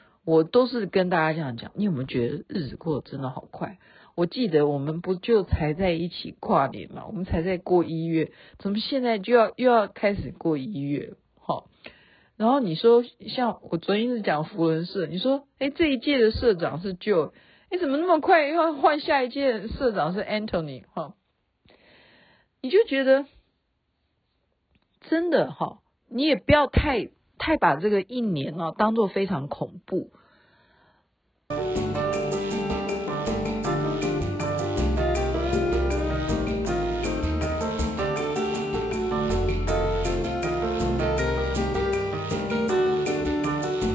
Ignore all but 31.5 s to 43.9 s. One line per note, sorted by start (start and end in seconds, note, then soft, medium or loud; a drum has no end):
31.50 31.72 A1 medium
31.56 31.88 F#3 medium
31.56 31.88 F#4 medium
31.56 31.94 F#4 medium
31.56 31.89 A4 medium
31.56 high bongo soft
31.56 high conga soft
31.75 32.64 G1 medium
31.75 31.94 D3 medium
31.75 31.94 A3 medium
31.75 31.93 D4 medium
31.75 31.93 F#4 medium
31.75 high bongo soft
31.75 low bongo medium
31.75 high conga medium
31.75 short guiro medium
31.75 maracas medium
31.94 32.26 D3 medium
31.94 32.13 A3 soft
31.94 32.12 D4 soft
31.94 32.26 D4 medium
31.94 32.13 F#4 soft
31.94 33.42 G4 medium
31.94 32.26 D5 medium
31.94 high bongo soft
31.94 high conga soft
31.94 short guiro medium
31.94 maracas soft
32.12 32.31 D3 medium
32.12 32.32 G3 medium
32.12 32.32 A#3 medium
32.12 32.32 D4 medium
32.12 32.31 A4 medium
32.12 high bongo medium
32.12 high conga soft
32.12 long guiro medium
32.12 claves medium
32.12 maracas medium
32.32 32.63 G3 medium
32.32 32.50 A#3 soft
32.32 32.50 D4 soft
32.32 32.63 G4 medium
32.32 32.50 A4 soft
32.32 32.64 A4 medium
32.32 high conga soft
32.32 maracas medium
32.50 32.69 D3 medium
32.50 32.69 G3 medium
32.50 32.69 A#3 medium
32.50 32.69 D4 medium
32.50 32.68 A4 medium
32.50 high bongo medium
32.50 high conga medium
32.50 short guiro medium
32.50 maracas medium
32.69 33.23 D2 medium
32.69 33.01 G3 medium
32.69 32.87 A#3 soft
32.69 32.87 D4 soft
32.69 33.01 G4 medium
32.69 32.88 A4 soft
32.69 33.01 A4 medium
32.69 high bongo loud
32.69 high conga soft
32.69 short guiro medium
32.69 maracas soft
32.88 muted nylon-string guitar stroke medium
32.88 high bongo medium
32.88 high conga soft
32.88 long guiro medium
32.88 claves medium
32.88 maracas medium
33.08 33.23 D3 medium
33.08 33.24 D4 medium
33.08 33.24 D5 medium
33.08 low bongo loud
33.08 high conga soft
33.26 34.15 G1 medium
33.26 33.45 D3 medium
33.26 33.45 G3 medium
33.26 33.58 G3 medium
33.26 33.45 A#3 medium
33.26 33.45 D4 medium
33.26 33.58 G4 medium
33.26 33.58 A4 medium
33.26 33.44 A4 medium
33.26 low bongo medium
33.26 high conga medium
33.26 short guiro medium
33.26 maracas medium
33.45 33.64 A#3 soft
33.45 33.64 D4 soft
33.45 33.64 A4 soft
33.45 low bongo medium
33.45 high conga medium
33.45 short guiro medium
33.45 claves medium
33.45 maracas soft
33.64 33.82 D3 medium
33.64 33.96 D3 medium
33.64 33.83 F3 medium
33.64 33.83 A#3 medium
33.64 33.96 D4 medium
33.64 33.82 D4 medium
33.64 33.73 F4 medium
33.64 33.82 G4 medium
33.64 33.96 D5 medium
33.64 high bongo medium
33.64 long guiro medium
33.64 maracas medium
33.83 34.02 A#3 soft
33.83 34.02 D4 soft
33.83 34.03 D#4 medium
33.83 34.01 G4 soft
33.83 high conga soft
34.02 34.20 D3 medium
34.02 34.33 F3 medium
34.02 34.20 F3 medium
34.02 34.21 A#3 medium
34.02 34.20 D4 medium
34.02 34.21 D4 medium
34.02 34.33 F4 medium
34.02 34.34 G4 medium
34.02 34.20 G4 medium
34.02 high bongo medium
34.02 high conga medium
34.02 short guiro medium
34.02 claves medium
34.02 maracas medium
34.20 34.73 G2 medium
34.20 34.39 A#3 soft
34.20 34.99 D4 medium
34.20 34.39 D4 soft
34.20 34.39 G4 soft
34.20 high bongo soft
34.20 high conga soft
34.20 short guiro medium
34.20 maracas soft
34.40 34.55 D3 medium
34.40 34.56 D4 medium
34.40 34.56 D5 medium
34.40 muted nylon-string guitar stroke medium
34.40 high bongo medium
34.40 high conga soft
34.40 low conga medium
34.40 long guiro medium
34.40 claves medium
34.40 maracas medium
34.58 34.90 F3 medium
34.58 34.90 F4 medium
34.58 34.90 G4 medium
34.58 high bongo soft
34.58 high conga soft
34.58 maracas medium
34.77 35.66 C2 loud
34.77 34.95 D3 medium
34.77 34.96 F3 medium
34.77 34.96 A#3 medium
34.77 34.96 D4 medium
34.77 34.95 G4 medium
34.77 high bongo soft
34.77 low bongo medium
34.77 high conga medium
34.77 short guiro medium
34.77 maracas medium
34.96 35.28 D#3 medium
34.96 35.15 A#3 soft
34.96 35.15 D4 soft
34.96 35.28 D#4 medium
34.96 35.15 F4 medium
34.96 35.15 G4 soft
34.96 35.28 D#5 medium
34.96 high bongo soft
34.96 short guiro medium
34.96 maracas soft
35.15 35.33 C3 medium
35.15 35.34 D#3 medium
35.15 35.34 A#3 medium
35.15 35.33 C4 medium
35.15 35.33 G4 medium
35.15 35.32 G4 medium
35.15 high bongo medium
35.15 high conga soft
35.15 long guiro medium
35.15 claves medium
35.15 maracas medium
35.34 35.65 G3 medium
35.34 35.52 A#3 soft
35.34 35.52 C4 soft
35.34 35.87 F4 medium
35.34 35.52 G4 soft
35.34 35.65 G4 medium
35.34 35.66 A#4 medium
35.34 high conga soft
35.53 35.71 C3 medium
35.53 35.71 D#3 medium
35.53 35.71 A#3 medium
35.53 35.71 C4 medium
35.53 35.70 G4 medium
35.53 high bongo medium
35.53 high conga loud
35.53 short guiro medium
35.53 maracas medium
35.71 36.24 C2 medium
35.71 36.03 G3 medium
35.71 35.89 C4 soft
35.71 36.03 G4 medium
35.71 36.03 A#4 medium
35.71 high bongo soft
35.71 short guiro medium
35.71 maracas soft
35.90 36.44 D#4 loud
35.90 muted nylon-string guitar stroke medium
35.90 high bongo medium
35.90 high conga soft
35.90 long guiro medium
35.90 claves medium
35.90 maracas medium
36.09 36.25 D#3 medium
36.09 36.25 D#4 medium
36.09 36.26 D#5 medium
36.09 high bongo soft
36.09 high conga soft
36.28 37.16 A1 loud
36.28 36.46 C3 medium
36.28 36.46 D#3 medium
36.28 36.60 G3 medium
36.28 36.47 A#3 medium
36.28 36.47 C4 medium
36.28 36.46 G4 medium
36.28 36.60 G4 medium
36.28 36.60 A#4 medium
36.28 high bongo soft
36.28 low bongo medium
36.28 high conga medium
36.28 short guiro medium
36.28 maracas medium
36.46 36.66 A#3 soft
36.46 36.66 C4 soft
36.46 36.65 G4 soft
36.46 high bongo soft
36.46 high conga medium
36.46 short guiro medium
36.46 claves medium
36.46 maracas soft
36.65 36.84 D#3 medium
36.65 36.97 D#3 medium
36.65 36.84 A3 medium
36.65 36.83 C4 medium
36.65 36.97 D#4 medium
36.65 37.06 F4 medium
36.65 36.98 D#5 medium
36.65 high bongo medium
36.65 high conga soft
36.65 long guiro medium
36.65 maracas medium
36.84 37.03 A3 soft
36.84 37.03 C4 soft
36.84 high conga soft
37.03 37.22 D#3 medium
37.03 37.35 A3 medium
37.03 37.22 A3 medium
37.03 37.21 C4 medium
37.03 37.22 D#4 medium
37.03 37.35 A4 medium
37.03 37.35 C5 medium
37.03 high bongo medium
37.03 high conga medium
37.03 short guiro medium
37.03 claves medium
37.03 maracas medium
37.22 37.75 D#2 medium
37.22 37.41 A3 soft
37.22 37.41 C4 medium
37.22 37.68 D#4 medium
37.22 high bongo soft
37.22 high conga soft
37.22 short guiro medium
37.22 maracas soft
37.41 37.57 D#3 medium
37.41 37.57 D#4 medium
37.41 37.57 D#5 medium
37.41 muted nylon-string guitar stroke medium
37.41 high bongo medium
37.41 high conga soft
37.41 low conga medium
37.41 long guiro medium
37.41 claves medium
37.41 maracas medium
37.60 37.91 A3 medium
37.60 37.91 A4 medium
37.60 37.92 C5 medium
37.60 high bongo soft
37.60 high conga soft
37.60 maracas medium
37.79 38.67 D2 medium
37.79 37.97 D#3 medium
37.79 37.98 A3 medium
37.79 37.97 C4 medium
37.79 high bongo soft
37.79 low bongo medium
37.79 high conga medium
37.79 short guiro medium
37.79 maracas medium
37.97 38.29 D3 medium
37.97 38.16 A3 soft
37.97 38.16 C4 medium
37.97 38.29 D4 medium
37.97 38.18 G4 medium
37.97 38.29 D5 medium
37.97 high bongo soft
37.97 high conga soft
37.97 short guiro medium
37.97 maracas soft
38.16 38.35 D3 medium
38.16 38.35 A3 medium
38.16 38.35 D4 medium
38.16 38.34 F#4 medium
38.16 38.35 A4 loud
38.16 high bongo medium
38.16 high conga soft
38.16 long guiro medium
38.16 claves medium
38.16 maracas medium
38.36 38.67 A3 medium
38.36 38.54 A3 soft
38.36 38.54 D4 soft
38.36 38.54 F#4 soft
38.36 38.93 G4 medium
38.36 38.67 A4 medium
38.36 38.67 F#5 medium
38.36 high conga soft
38.36 maracas medium
38.54 38.73 D3 medium
38.54 38.73 A3 medium
38.54 38.73 D4 medium
38.54 38.72 F#4 medium
38.54 high bongo medium
38.54 high conga medium
38.54 short guiro medium
38.54 maracas medium
38.73 39.25 A1 medium
38.73 39.04 F#3 medium
38.73 38.92 A3 soft
38.73 38.92 D4 soft
38.73 38.91 F#4 soft
38.73 39.04 F#4 medium
38.73 39.05 A4 medium
38.73 high bongo soft
38.73 high conga soft
38.73 short guiro medium
38.73 maracas soft
38.91 39.49 F#4 loud
38.91 muted nylon-string guitar stroke medium
38.91 high bongo medium
38.91 high conga medium
38.91 long guiro medium
38.91 claves medium
38.91 maracas medium
39.11 39.26 D3 medium
39.11 39.27 D4 medium
39.11 39.27 D5 medium
39.11 high bongo soft
39.11 high conga medium
39.29 40.18 F1 medium
39.29 39.48 D3 medium
39.29 39.61 F#3 medium
39.29 39.48 A3 medium
39.29 39.48 D4 medium
39.29 39.61 F#4 medium
39.29 39.47 F#4 medium
39.29 39.61 A4 medium
39.29 high bongo soft
39.29 low bongo medium
39.29 short guiro medium
39.29 maracas medium
39.48 39.67 A3 soft
39.48 39.67 D4 soft
39.48 39.67 F#4 soft
39.48 high bongo soft
39.48 low conga medium
39.48 short guiro medium
39.48 claves medium
39.48 maracas soft
39.67 39.86 C3 medium
39.67 39.98 D#3 medium
39.67 39.86 D#3 medium
39.67 39.86 A3 medium
39.67 39.86 C4 medium
39.67 39.99 D#4 medium
39.67 39.85 F4 medium
39.67 40.02 A4 medium
39.67 39.99 D#5 medium
39.67 high bongo medium
39.67 high conga soft
39.67 long guiro medium
39.67 maracas medium
39.87 40.04 A3 soft
39.87 40.05 C4 soft
39.87 high conga soft
40.05 40.23 C3 medium
40.05 40.23 D#3 medium
40.05 40.36 A3 medium
40.05 40.23 A3 medium
40.05 40.23 C4 medium
40.05 40.22 F4 medium
40.05 40.36 A4 medium
40.05 40.36 C5 medium
40.05 high bongo medium
40.05 high conga medium
40.05 short guiro medium
40.05 claves medium
40.05 maracas medium
40.23 40.76 C2 medium
40.23 40.41 A3 soft
40.23 40.41 C4 soft
40.23 40.41 F4 soft
40.23 41.01 F4 loud
40.23 high bongo soft
40.23 high conga soft
40.23 short guiro medium
40.23 maracas soft
40.42 40.58 D#3 medium
40.42 40.59 D#4 medium
40.42 40.59 D#5 medium
40.42 muted nylon-string guitar stroke medium
40.42 high bongo medium
40.42 high conga soft
40.42 low conga medium
40.42 long guiro medium
40.42 claves medium
40.42 maracas medium
40.62 40.93 A3 medium
40.62 40.93 A4 medium
40.62 40.93 C5 medium
40.62 high bongo soft
40.62 high conga soft
40.79 41.69 C2 loud
40.79 40.98 C3 medium
40.79 40.98 D#3 medium
40.79 40.98 A3 medium
40.79 40.99 C4 medium
40.79 40.98 F4 medium
40.79 high bongo soft
40.79 low bongo medium
40.79 high conga medium
40.79 short guiro medium
40.79 maracas medium
40.99 41.30 D#3 medium
40.99 41.18 A3 soft
40.99 41.17 C4 soft
40.99 41.30 D#4 medium
40.99 41.17 F4 soft
40.99 41.18 A4 medium
40.99 41.31 D#5 medium
40.99 high bongo soft
40.99 short guiro medium
40.99 maracas soft
41.17 41.36 C3 medium
41.17 41.36 D#3 medium
41.17 41.36 A#3 medium
41.17 41.36 C4 medium
41.17 41.35 G4 medium
41.17 41.53 A#4 loud
41.17 high bongo medium
41.17 high conga soft
41.17 long guiro medium
41.17 claves medium
41.17 maracas medium
41.36 41.68 G3 medium
41.36 41.55 A#3 soft
41.36 41.55 C4 soft
41.36 41.55 G4 medium
41.36 41.68 G4 medium
41.36 41.68 A#4 medium
41.36 high conga soft
41.55 41.74 C3 medium
41.55 41.74 D#3 medium
41.55 41.74 A#3 medium
41.55 41.74 C4 medium
41.55 41.73 G4 medium
41.55 41.74 G4 medium
41.55 high bongo medium
41.55 high conga loud
41.55 short guiro medium
41.55 maracas medium
41.74 42.27 G2 medium
41.74 42.06 G3 medium
41.74 41.92 A#3 soft
41.74 41.92 C4 soft
41.74 42.20 G4 loud
41.74 42.06 G4 medium
41.74 42.06 A#4 medium
41.74 high bongo soft
41.74 high conga soft
41.74 short guiro medium
41.74 maracas soft
41.93 muted nylon-string guitar stroke medium
41.93 high bongo medium
41.93 high conga soft
41.93 long guiro medium
41.93 claves medium
41.93 maracas medium
42.12 42.28 D#3 medium
42.12 42.28 D#4 medium
42.12 42.28 D#5 medium
42.12 high bongo soft
42.12 high conga soft
42.30 43.19 D2 medium
42.30 42.49 C3 medium
42.30 42.49 D#3 medium
42.30 42.62 G3 medium
42.30 42.49 A#3 medium
42.30 42.48 C4 medium
42.30 42.48 G4 medium
42.30 42.62 G4 medium
42.30 42.62 A#4 medium
42.30 high bongo soft
42.30 low bongo medium
42.30 high conga medium
42.30 short guiro medium
42.30 maracas medium
42.49 42.68 A#3 soft
42.49 42.68 C4 soft
42.49 42.68 G4 soft
42.49 42.68 A#4 loud
42.49 high bongo soft
42.49 high conga medium
42.49 short guiro medium
42.49 claves medium
42.49 maracas soft
42.68 42.86 D3 medium
42.68 43.00 D3 medium
42.68 42.87 A3 medium
42.68 42.87 D4 medium
42.68 43.00 D4 medium
42.68 42.86 F#4 medium
42.68 43.04 F#4 loud
42.68 43.00 D5 medium
42.68 high bongo medium
42.68 high conga soft
42.68 long guiro medium
42.68 maracas medium
42.87 43.05 A3 soft
42.87 43.05 D4 soft
42.87 43.05 F#4 medium
42.87 high conga soft
43.06 43.24 D3 medium
43.06 43.38 F#3 medium
43.06 43.25 A3 medium
43.06 43.24 D4 medium
43.06 43.24 F#4 medium
43.06 43.38 F#4 medium
43.06 43.38 A4 medium
43.06 high bongo medium
43.06 high conga medium
43.06 short guiro medium
43.06 claves medium
43.06 maracas medium
43.25 43.78 D2 medium
43.25 43.43 A3 soft
43.25 43.43 D4 soft
43.25 43.61 D4 medium
43.25 43.43 F#4 soft
43.25 high bongo soft
43.25 high conga soft
43.25 short guiro medium
43.25 maracas soft
43.44 43.60 D3 medium
43.44 43.60 D4 medium
43.44 43.60 D5 medium
43.44 muted nylon-string guitar stroke medium
43.44 high bongo medium
43.44 high conga soft
43.44 low conga medium
43.44 long guiro medium
43.44 claves medium
43.44 maracas medium
43.62 43.94 F#3 medium
43.62 43.94 F#4 loud
43.62 43.94 F#4 medium
43.62 43.94 A4 medium
43.62 high bongo soft
43.62 high conga soft
43.62 maracas medium
43.81 43.94 G1 medium
43.81 43.94 D3 medium
43.81 43.94 A3 medium
43.81 43.94 D4 medium
43.81 43.94 F#4 medium
43.81 high bongo soft
43.81 low bongo medium
43.81 high conga medium
43.81 short guiro medium
43.81 maracas medium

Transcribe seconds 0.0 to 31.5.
我都是跟大家这样讲。你有没有觉得日子过得真的好快？我记得我们不就才在一起跨年嘛，我们才在过一月，怎么现在就要又要开始过一月？好，然后你说像我昨天是讲扶轮社，你说哎这一届的社长是 Joe，哎怎么那么快又要换下一届社长是 Anthony？哈，你就觉得。真的哈，你也不要太太把这个一年啊当做非常恐怖，